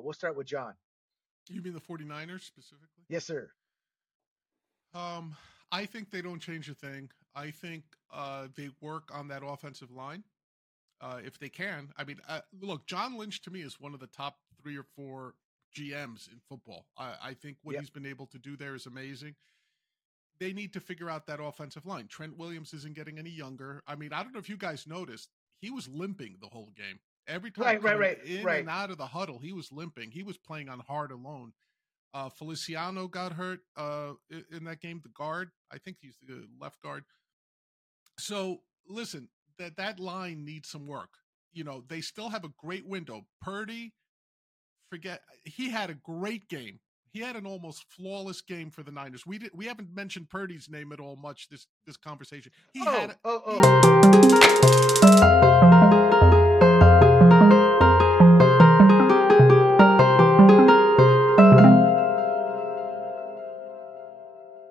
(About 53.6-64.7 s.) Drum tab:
HH |x-----------x-----------x-----x-----x---x---x---x---x---x---x--x--x--x--x---x---x---x--x--x--x--|------------------------------------------------------------------------------------------------|------------------------------------------------------------------------------------------------|------------------------------------------------------------------------------------------------|
CP |------------------------------------------------x-----------------------------------------------|------------------------------------------------------------------------------------------------|------------------------------------------------------------------------------------------------|------------------------------------------------------------------------------------------------|

HH |------------------------------------------------------------------------------------------------|------------------------------------------------------------------------------------------------|------------------------------------------------------------------------------------------------|
CP |------------------------------------------------------------------------------------------------|------------------------------------------------------------------------------------------------|------------------------------------------------------------------------------------------------|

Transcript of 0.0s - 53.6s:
We'll start with John. You mean the 49ers specifically? Yes, sir. Um, I think they don't change a thing. I think uh, they work on that offensive line uh, if they can. I mean, uh, look, John Lynch to me is one of the top three or four GMs in football. I, I think what Yep. he's been able to do there is amazing. They need to figure out that offensive line. Trent Williams isn't getting any younger. I mean, I don't know if you guys noticed, he was limping the whole game. Every time Right, right, right, in right. and out of the huddle, he was limping. He was playing on hard alone. Uh, Feliciano got hurt uh, in that game. The guard, I think he's the left guard. So listen, that that line needs some work. You know, they still have a great window. Purdy, forget he had a great game. He had an almost flawless game for the Niners. We did we haven't mentioned Purdy's name at all much this this conversation. He oh, had oh, oh.